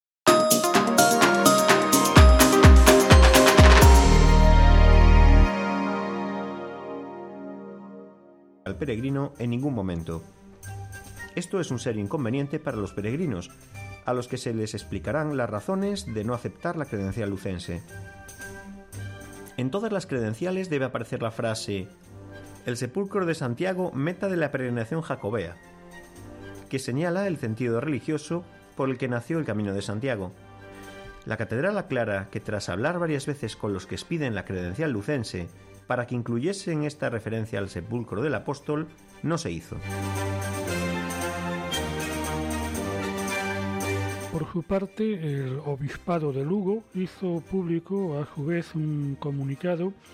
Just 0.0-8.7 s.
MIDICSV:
0, 0, Header, 1, 9, 480
1, 0, Start_track
1, 0, Tempo, 472441
1, 281, Time_signature, 4, 2, 24, 8
1, 8800, End_track
2, 0, Start_track
2, 0, Title_t, "Synth texture"
2, 0, Program_c, 0, 99
2, 282, Note_on_c, 0, 84, 84
2, 4132, Note_off_c, 0, 84, 0
2, 8800, End_track
3, 0, Start_track
3, 0, Title_t, "Synth bell"
3, 0, Program_c, 1, 98
3, 279, Note_on_c, 1, 75, 70
3, 279, Note_on_c, 1, 87, 88
3, 909, Note_off_c, 1, 75, 0
3, 909, Note_off_c, 1, 87, 0
3, 999, Note_on_c, 1, 77, 74
3, 999, Note_on_c, 1, 89, 83
3, 1434, Note_off_c, 1, 77, 0
3, 1434, Note_off_c, 1, 89, 0
3, 1480, Note_on_c, 1, 75, 68
3, 1481, Note_on_c, 1, 87, 88
3, 2109, Note_off_c, 1, 75, 0
3, 2110, Note_off_c, 1, 87, 0
3, 2200, Note_on_c, 1, 75, 71
3, 2200, Note_on_c, 1, 87, 83
3, 3069, Note_off_c, 1, 75, 0
3, 3069, Note_off_c, 1, 87, 0
3, 3160, Note_on_c, 1, 72, 78
3, 3160, Note_on_c, 1, 84, 94
3, 3880, Note_on_c, 1, 82, 94
3, 3881, Note_off_c, 1, 72, 0
3, 3881, Note_off_c, 1, 84, 0
3, 7926, Note_off_c, 1, 82, 0
3, 8800, End_track
4, 0, Start_track
4, 0, Title_t, "Synth stab"
4, 0, Program_c, 2, 62
4, 281, Note_on_c, 2, 61, 71
4, 281, Note_on_c, 2, 67, 69
4, 401, Note_off_c, 2, 61, 0
4, 401, Note_off_c, 2, 67, 0
4, 521, Note_on_c, 2, 61, 75
4, 521, Note_on_c, 2, 67, 69
4, 733, Note_off_c, 2, 67, 0
4, 734, Note_off_c, 2, 61, 0
4, 761, Note_on_c, 2, 61, 94
4, 761, Note_on_c, 2, 67, 91
4, 761, Note_on_c, 2, 77, 107
4, 881, Note_off_c, 2, 61, 0
4, 881, Note_off_c, 2, 67, 0
4, 881, Note_off_c, 2, 77, 0
4, 1001, Note_on_c, 2, 61, 94
4, 1001, Note_on_c, 2, 67, 91
4, 1001, Note_on_c, 2, 77, 107
4, 1121, Note_off_c, 2, 61, 0
4, 1121, Note_off_c, 2, 67, 0
4, 1121, Note_off_c, 2, 77, 0
4, 1241, Note_on_c, 2, 61, 77
4, 1241, Note_on_c, 2, 67, 68
4, 1241, Note_on_c, 2, 77, 85
4, 1361, Note_off_c, 2, 61, 0
4, 1361, Note_off_c, 2, 67, 0
4, 1361, Note_off_c, 2, 77, 0
4, 1480, Note_on_c, 2, 61, 98
4, 1480, Note_on_c, 2, 67, 86
4, 1480, Note_on_c, 2, 77, 103
4, 1600, Note_off_c, 2, 61, 0
4, 1600, Note_off_c, 2, 67, 0
4, 1600, Note_off_c, 2, 77, 0
4, 1721, Note_on_c, 2, 61, 99
4, 1721, Note_on_c, 2, 67, 87
4, 1721, Note_on_c, 2, 77, 113
4, 1840, Note_off_c, 2, 61, 0
4, 1840, Note_off_c, 2, 67, 0
4, 1841, Note_off_c, 2, 77, 0
4, 1961, Note_on_c, 2, 61, 83
4, 1961, Note_on_c, 2, 67, 77
4, 1961, Note_on_c, 2, 82, 91
4, 2174, Note_off_c, 2, 61, 0
4, 2174, Note_off_c, 2, 67, 0
4, 2174, Note_off_c, 2, 82, 0
4, 2201, Note_on_c, 2, 60, 75
4, 2201, Note_on_c, 2, 75, 79
4, 2321, Note_off_c, 2, 60, 0
4, 2321, Note_off_c, 2, 75, 0
4, 2441, Note_on_c, 2, 60, 83
4, 2441, Note_on_c, 2, 67, 69
4, 2441, Note_on_c, 2, 75, 87
4, 2654, Note_off_c, 2, 60, 0
4, 2654, Note_off_c, 2, 67, 0
4, 2654, Note_off_c, 2, 75, 0
4, 2681, Note_on_c, 2, 60, 99
4, 2681, Note_on_c, 2, 67, 89
4, 2681, Note_on_c, 2, 75, 106
4, 2800, Note_off_c, 2, 60, 0
4, 2800, Note_off_c, 2, 67, 0
4, 2800, Note_off_c, 2, 75, 0
4, 2921, Note_on_c, 2, 60, 102
4, 2921, Note_on_c, 2, 67, 94
4, 2921, Note_on_c, 2, 75, 113
4, 3041, Note_off_c, 2, 60, 0
4, 3041, Note_off_c, 2, 67, 0
4, 3041, Note_off_c, 2, 75, 0
4, 3161, Note_on_c, 2, 60, 79
4, 3161, Note_on_c, 2, 67, 70
4, 3161, Note_on_c, 2, 75, 86
4, 3281, Note_off_c, 2, 60, 0
4, 3281, Note_off_c, 2, 67, 0
4, 3281, Note_off_c, 2, 75, 0
4, 3401, Note_on_c, 2, 60, 99
4, 3402, Note_on_c, 2, 67, 91
4, 3402, Note_on_c, 2, 75, 105
4, 3521, Note_off_c, 2, 60, 0
4, 3521, Note_off_c, 2, 67, 0
4, 3521, Note_off_c, 2, 75, 0
4, 3641, Note_on_c, 2, 60, 102
4, 3641, Note_on_c, 2, 67, 91
4, 3641, Note_on_c, 2, 75, 115
4, 3761, Note_off_c, 2, 60, 0
4, 3761, Note_off_c, 2, 67, 0
4, 3761, Note_off_c, 2, 75, 0
4, 3881, Note_on_c, 2, 61, 85
4, 3881, Note_on_c, 2, 67, 79
4, 3881, Note_on_c, 2, 77, 96
4, 7927, Note_off_c, 2, 61, 0
4, 7927, Note_off_c, 2, 67, 0
4, 7927, Note_off_c, 2, 77, 0
4, 8800, End_track
5, 0, Start_track
5, 0, Title_t, "Analog synth pad"
5, 0, Program_c, 3, 89
5, 279, Note_on_c, 3, 70, 71
5, 279, Note_on_c, 3, 73, 88
5, 280, Note_on_c, 3, 55, 80
5, 280, Note_on_c, 3, 63, 73
5, 280, Note_on_c, 3, 65, 76
5, 2181, Note_off_c, 3, 65, 0
5, 2181, Note_off_c, 3, 70, 0
5, 2181, Note_off_c, 3, 73, 0
5, 2202, Note_on_c, 3, 60, 72
5, 2202, Note_on_c, 3, 72, 75
5, 2202, Note_on_c, 3, 75, 89
5, 3844, Note_off_c, 3, 55, 0
5, 3845, Note_off_c, 3, 63, 0
5, 3865, Note_off_c, 3, 60, 0
5, 3865, Note_off_c, 3, 72, 0
5, 3865, Note_off_c, 3, 75, 0
5, 3880, Note_on_c, 3, 55, 74
5, 3880, Note_on_c, 3, 61, 71
5, 3880, Note_on_c, 3, 70, 73
5, 3880, Note_on_c, 3, 75, 89
5, 3881, Note_on_c, 3, 65, 76
5, 7926, Note_off_c, 3, 55, 0
5, 7926, Note_off_c, 3, 61, 0
5, 7926, Note_off_c, 3, 70, 0
5, 7926, Note_off_c, 3, 75, 0
5, 7927, Note_off_c, 3, 65, 0
5, 8800, End_track
6, 0, Start_track
6, 0, Title_t, "Synth arpeggio sound"
6, 0, Program_c, 4, 84
6, 280, Note_on_c, 4, 65, 96
6, 367, Note_off_c, 4, 65, 0
6, 406, Note_on_c, 4, 58, 58
6, 485, Note_off_c, 4, 58, 0
6, 520, Note_on_c, 4, 58, 62
6, 607, Note_off_c, 4, 58, 0
6, 647, Note_on_c, 4, 65, 95
6, 725, Note_off_c, 4, 65, 0
6, 761, Note_on_c, 4, 58, 63
6, 848, Note_off_c, 4, 58, 0
6, 887, Note_on_c, 4, 58, 62
6, 966, Note_off_c, 4, 58, 0
6, 1001, Note_on_c, 4, 63, 84
6, 1088, Note_off_c, 4, 63, 0
6, 1127, Note_on_c, 4, 58, 63
6, 1205, Note_off_c, 4, 58, 0
6, 1241, Note_on_c, 4, 65, 90
6, 2109, Note_off_c, 4, 65, 0
6, 2200, Note_on_c, 4, 67, 101
6, 2287, Note_off_c, 4, 67, 0
6, 2326, Note_on_c, 4, 60, 59
6, 2405, Note_off_c, 4, 60, 0
6, 2441, Note_on_c, 4, 60, 62
6, 2528, Note_off_c, 4, 60, 0
6, 2566, Note_on_c, 4, 67, 98
6, 2645, Note_off_c, 4, 67, 0
6, 2681, Note_on_c, 4, 60, 66
6, 2767, Note_off_c, 4, 60, 0
6, 2806, Note_on_c, 4, 60, 68
6, 2885, Note_off_c, 4, 60, 0
6, 2920, Note_on_c, 4, 65, 90
6, 3007, Note_off_c, 4, 65, 0
6, 3046, Note_on_c, 4, 60, 65
6, 3125, Note_off_c, 4, 60, 0
6, 3160, Note_on_c, 4, 67, 95
6, 3869, Note_off_c, 4, 67, 0
6, 3881, Note_on_c, 4, 67, 95
6, 7927, Note_off_c, 4, 67, 0
6, 8800, End_track
7, 0, Start_track
7, 0, Title_t, "Analog synth bass"
7, 0, Program_c, 5, 38
7, 280, Note_on_c, 5, 27, 96
7, 435, Note_off_c, 5, 27, 0
7, 520, Note_on_c, 5, 34, 93
7, 600, Note_off_c, 5, 34, 0
7, 760, Note_on_c, 5, 27, 74
7, 839, Note_off_c, 5, 27, 0
7, 1001, Note_on_c, 5, 27, 96
7, 1156, Note_off_c, 5, 27, 0
7, 1240, Note_on_c, 5, 27, 88
7, 1320, Note_off_c, 5, 27, 0
7, 1480, Note_on_c, 5, 27, 87
7, 1636, Note_off_c, 5, 27, 0
7, 1720, Note_on_c, 5, 27, 90
7, 1876, Note_off_c, 5, 27, 0
7, 1960, Note_on_c, 5, 27, 105
7, 2116, Note_off_c, 5, 27, 0
7, 2200, Note_on_c, 5, 27, 103
7, 2356, Note_off_c, 5, 27, 0
7, 2440, Note_on_c, 5, 34, 90
7, 2520, Note_off_c, 5, 34, 0
7, 3400, Note_on_c, 5, 27, 95
7, 3556, Note_off_c, 5, 27, 0
7, 8800, End_track
8, 0, Start_track
8, 0, Title_t, "Riser"
8, 0, Program_c, 6, 103
8, 281, Note_on_c, 6, 60, 68
8, 4121, Note_off_c, 6, 60, 0
8, 8800, End_track
9, 0, Start_track
9, 0, Title_t, "Drums"
9, 280, Note_on_c, 9, 39, 45
9, 280, Note_on_c, 9, 42, 52
9, 283, Note_on_c, 9, 69, 36
9, 382, Note_off_c, 9, 39, 0
9, 382, Note_off_c, 9, 42, 0
9, 385, Note_off_c, 9, 69, 0
9, 407, Note_on_c, 9, 42, 25
9, 508, Note_off_c, 9, 42, 0
9, 518, Note_on_c, 9, 69, 93
9, 521, Note_on_c, 9, 46, 101
9, 620, Note_off_c, 9, 69, 0
9, 622, Note_off_c, 9, 46, 0
9, 647, Note_on_c, 9, 42, 53
9, 651, Note_on_c, 9, 69, 48
9, 748, Note_off_c, 9, 42, 0
9, 753, Note_off_c, 9, 69, 0
9, 756, Note_on_c, 9, 69, 34
9, 761, Note_on_c, 9, 39, 49
9, 761, Note_on_c, 9, 42, 53
9, 857, Note_off_c, 9, 69, 0
9, 863, Note_off_c, 9, 39, 0
9, 863, Note_off_c, 9, 42, 0
9, 887, Note_on_c, 9, 42, 26
9, 988, Note_off_c, 9, 42, 0
9, 998, Note_on_c, 9, 69, 78
9, 1001, Note_on_c, 9, 46, 104
9, 1099, Note_off_c, 9, 69, 0
9, 1102, Note_off_c, 9, 46, 0
9, 1127, Note_on_c, 9, 42, 54
9, 1127, Note_on_c, 9, 69, 49
9, 1228, Note_off_c, 9, 69, 0
9, 1229, Note_off_c, 9, 42, 0
9, 1241, Note_on_c, 9, 39, 56
9, 1241, Note_on_c, 9, 42, 55
9, 1242, Note_on_c, 9, 69, 37
9, 1343, Note_off_c, 9, 39, 0
9, 1343, Note_off_c, 9, 42, 0
9, 1344, Note_off_c, 9, 69, 0
9, 1367, Note_on_c, 9, 42, 26
9, 1469, Note_off_c, 9, 42, 0
9, 1481, Note_on_c, 9, 46, 99
9, 1483, Note_on_c, 9, 69, 84
9, 1582, Note_off_c, 9, 46, 0
9, 1584, Note_off_c, 9, 69, 0
9, 1607, Note_on_c, 9, 42, 52
9, 1608, Note_on_c, 9, 69, 53
9, 1709, Note_off_c, 9, 42, 0
9, 1710, Note_off_c, 9, 69, 0
9, 1721, Note_on_c, 9, 39, 66
9, 1721, Note_on_c, 9, 42, 54
9, 1721, Note_on_c, 9, 69, 39
9, 1823, Note_off_c, 9, 39, 0
9, 1823, Note_off_c, 9, 42, 0
9, 1823, Note_off_c, 9, 69, 0
9, 1847, Note_on_c, 9, 42, 27
9, 1949, Note_off_c, 9, 42, 0
9, 1960, Note_on_c, 9, 69, 86
9, 1961, Note_on_c, 9, 46, 106
9, 2061, Note_off_c, 9, 69, 0
9, 2062, Note_off_c, 9, 46, 0
9, 2082, Note_on_c, 9, 69, 52
9, 2087, Note_on_c, 9, 42, 54
9, 2184, Note_off_c, 9, 69, 0
9, 2188, Note_off_c, 9, 42, 0
9, 2200, Note_on_c, 9, 36, 115
9, 2200, Note_on_c, 9, 69, 43
9, 2201, Note_on_c, 9, 39, 73
9, 2201, Note_on_c, 9, 42, 52
9, 2301, Note_off_c, 9, 69, 0
9, 2302, Note_off_c, 9, 36, 0
9, 2302, Note_off_c, 9, 39, 0
9, 2302, Note_off_c, 9, 42, 0
9, 2326, Note_on_c, 9, 42, 26
9, 2428, Note_off_c, 9, 42, 0
9, 2440, Note_on_c, 9, 39, 72
9, 2440, Note_on_c, 9, 46, 106
9, 2443, Note_on_c, 9, 69, 92
9, 2542, Note_off_c, 9, 39, 0
9, 2542, Note_off_c, 9, 46, 0
9, 2545, Note_off_c, 9, 69, 0
9, 2564, Note_on_c, 9, 69, 46
9, 2566, Note_on_c, 9, 42, 54
9, 2665, Note_off_c, 9, 69, 0
9, 2668, Note_off_c, 9, 42, 0
9, 2680, Note_on_c, 9, 36, 122
9, 2681, Note_on_c, 9, 39, 77
9, 2681, Note_on_c, 9, 42, 52
9, 2683, Note_on_c, 9, 69, 41
9, 2782, Note_off_c, 9, 36, 0
9, 2782, Note_off_c, 9, 39, 0
9, 2782, Note_off_c, 9, 42, 0
9, 2784, Note_off_c, 9, 69, 0
9, 2807, Note_on_c, 9, 46, 64
9, 2908, Note_off_c, 9, 46, 0
9, 2917, Note_on_c, 9, 69, 87
9, 2920, Note_on_c, 9, 39, 84
9, 2920, Note_on_c, 9, 46, 108
9, 3018, Note_off_c, 9, 69, 0
9, 3022, Note_off_c, 9, 39, 0
9, 3022, Note_off_c, 9, 46, 0
9, 3047, Note_on_c, 9, 42, 54
9, 3049, Note_on_c, 9, 69, 56
9, 3148, Note_off_c, 9, 42, 0
9, 3151, Note_off_c, 9, 69, 0
9, 3160, Note_on_c, 9, 36, 127
9, 3160, Note_on_c, 9, 39, 90
9, 3160, Note_on_c, 9, 42, 57
9, 3160, Note_on_c, 9, 69, 41
9, 3261, Note_off_c, 9, 69, 0
9, 3262, Note_off_c, 9, 36, 0
9, 3262, Note_off_c, 9, 39, 0
9, 3262, Note_off_c, 9, 42, 0
9, 3287, Note_on_c, 9, 39, 83
9, 3287, Note_on_c, 9, 46, 64
9, 3388, Note_off_c, 9, 39, 0
9, 3388, Note_off_c, 9, 46, 0
9, 3400, Note_on_c, 9, 39, 96
9, 3400, Note_on_c, 9, 46, 111
9, 3403, Note_on_c, 9, 69, 97
9, 3502, Note_off_c, 9, 39, 0
9, 3502, Note_off_c, 9, 46, 0
9, 3505, Note_off_c, 9, 69, 0
9, 3526, Note_on_c, 9, 39, 90
9, 3526, Note_on_c, 9, 42, 56
9, 3530, Note_on_c, 9, 69, 60
9, 3628, Note_off_c, 9, 39, 0
9, 3628, Note_off_c, 9, 42, 0
9, 3632, Note_off_c, 9, 69, 0
9, 3641, Note_on_c, 9, 36, 123
9, 3641, Note_on_c, 9, 39, 103
9, 3641, Note_on_c, 9, 42, 55
9, 3641, Note_on_c, 9, 69, 38
9, 3704, Note_off_c, 9, 39, 0
9, 3704, Note_on_c, 9, 39, 92
9, 3742, Note_off_c, 9, 36, 0
9, 3742, Note_off_c, 9, 42, 0
9, 3743, Note_off_c, 9, 69, 0
9, 3767, Note_off_c, 9, 39, 0
9, 3767, Note_on_c, 9, 39, 85
9, 3767, Note_on_c, 9, 42, 27
9, 3824, Note_off_c, 9, 39, 0
9, 3824, Note_on_c, 9, 39, 90
9, 3868, Note_off_c, 9, 42, 0
9, 3879, Note_on_c, 9, 69, 101
9, 3881, Note_on_c, 9, 36, 110
9, 3881, Note_on_c, 9, 49, 95
9, 3926, Note_off_c, 9, 39, 0
9, 3981, Note_off_c, 9, 69, 0
9, 3983, Note_off_c, 9, 36, 0
9, 3983, Note_off_c, 9, 49, 0
9, 4009, Note_on_c, 9, 69, 57
9, 4111, Note_off_c, 9, 69, 0
9, 8800, End_track
0, 0, End_of_file